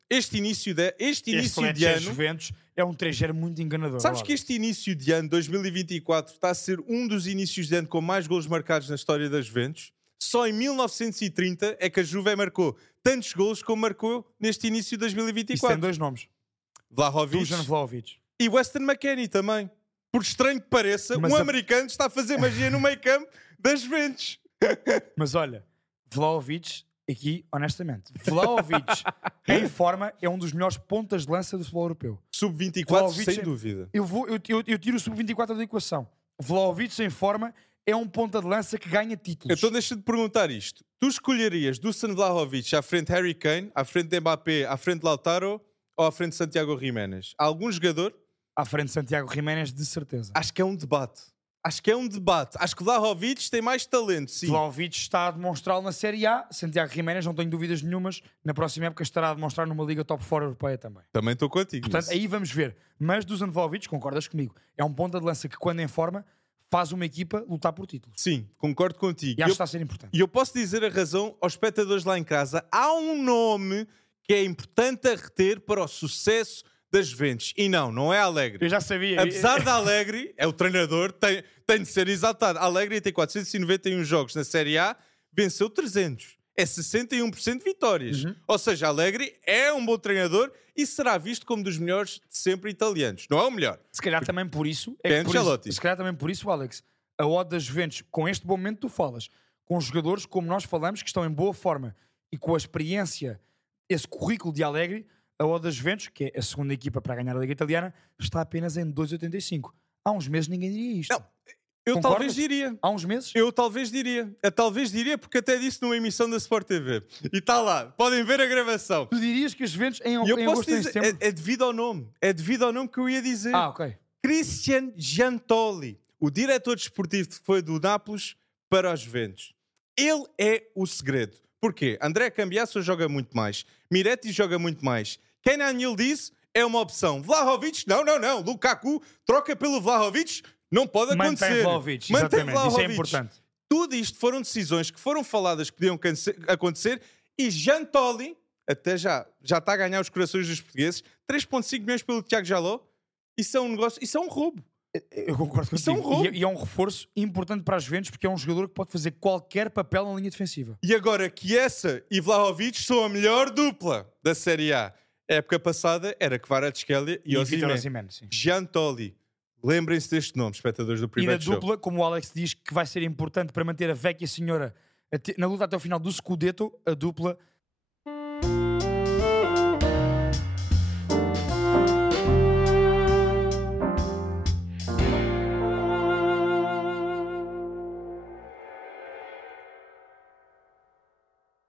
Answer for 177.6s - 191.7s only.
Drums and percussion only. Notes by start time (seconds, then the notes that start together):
178.42 kick, open hi-hat
178.80 closed hi-hat
179.05 open hi-hat
179.19 kick, open hi-hat
179.56 closed hi-hat
179.81 kick, ride
180.33 closed hi-hat
180.57 open hi-hat
180.71 kick, open hi-hat
181.10 closed hi-hat
181.34 snare, open hi-hat
181.48 kick, open hi-hat
181.87 closed hi-hat
182.11 snare, ride
182.66 closed hi-hat
183.07 kick, open hi-hat
183.51 closed hi-hat
183.97 kick, open hi-hat
184.46 closed hi-hat
184.79 open hi-hat
184.99 kick, crash
185.34 cymbal swell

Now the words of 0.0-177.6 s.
Este início de, este este início de Lecce ano. Juventus é um 3 muito enganador. Sabes que este início de ano, 2024, está a ser um dos inícios de ano com mais golos marcados na história das Juventus? Só em 1930 é que a Juve marcou tantos golos como marcou neste início de Isso tem 2024. dois nomes. Vlahovic Dusan Vlahovic. e Weston McKennie também. Por estranho que pareça, Mas um a- americano está a fazer magia no meio campo das Juventus. Mas olha, Vlahovic, aqui, honestamente, Vlahovic em forma é um dos melhores pontas de lança do futebol europeu. Sub-24, Vlahovic sem dúvida. Eu, vou, eu, eu, eu tiro o sub-24 da equação. Vlahovic em forma é um ponta de lança que ganha títulos. Então deixa-te perguntar isto. Tu escolherias Dusan Vlahovic à frente de Harry Kane, à frente de Mbappé, à frente de Lautaro ou à frente de Santiago Jiménez? Algum jogador? À frente de Santiago Jiménez, de certeza. Acho que é um debate. Acho que é um debate. Acho que Vlahovic tem mais talento, sim. Vlahovic está a demonstrá-lo na Série A. Santiago Jiménez, não tenho dúvidas nenhumas, na próxima época estará a demonstrar numa Liga Top 4 Europeia também. Também estou contigo. Portanto, nisso. aí vamos ver. Mas Dusan Vlahovic, concordas comigo, é um ponta de lança que, quando em forma, faz uma equipa lutar por títulos. Sim, concordo contigo. E acho Eu- que está a ser importante. E eu posso dizer a razão aos espectadores lá em casa. Há um nome que é importante a reter para o sucesso das Juventus. E não, não é Alegre. Eu já sabia. Apesar de Alegre, é o treinador, tem, tem de ser exaltado. Alegre tem 491 jogos na Série A, venceu 300. É 61% de vitórias. Uhum. Ou seja, Alegre é um bom treinador e será visto como dos melhores de sempre italianos. Não é o melhor. Se calhar também por isso. É que por isso- se calhar também por isso, Alex, a odd das Juventus, com este bom momento tu falas, com jogadores como nós falamos, que estão em boa forma e com a experiência, esse currículo de Alegre, a odd das Juventus, que é a segunda equipa para ganhar a Liga Italiana, está apenas em 2,85. Há uns meses ninguém diria isto. Não, eu Concordas? talvez diria. Há uns meses? Eu talvez diria. Eu talvez diria porque até disse numa emissão da Sport TV. E está lá. Podem ver a gravação. Tu dirias que as Juventus em, eu em posso agosto em dizer, é, é devido ao nome. É devido ao nome que eu ia dizer. Ah, ok. Christian Giantoli, o diretor desportivo que foi do Nápoles para os Juventus. Ele é o segredo. Porquê? André Cambiasso joga muito mais. Miretti joga muito mais. Kenan Yildiz é uma opção. Vlahovic, não, não, não. Lukaku troca pelo Vlahovic. Não pode Mantém acontecer. Vlahovic, Mantém exatamente. Isso é Vlahovic. importante. Tudo isto foram decisões que foram faladas que podiam acontecer e Jantoli, até já, já está a ganhar os corações dos portugueses, 3.5 milhões pelo Tiago Jaló. Isso é um negócio, isso é um roubo. Eu concordo Isso é um contigo. roubo. E, e é um reforço importante para as Juventus porque é um jogador que pode fazer qualquer papel na linha defensiva. E agora que essa e Vlahovic são a melhor dupla da Série A. Época passada era Kvaratskhelia e, E Osimhen. Giantoli. Lembrem-se deste nome, espectadores do E na primeiro dupla, como o Alex diz que vai ser importante para manter a Vecchia Senhora na luta até o final do Scudetto, a dupla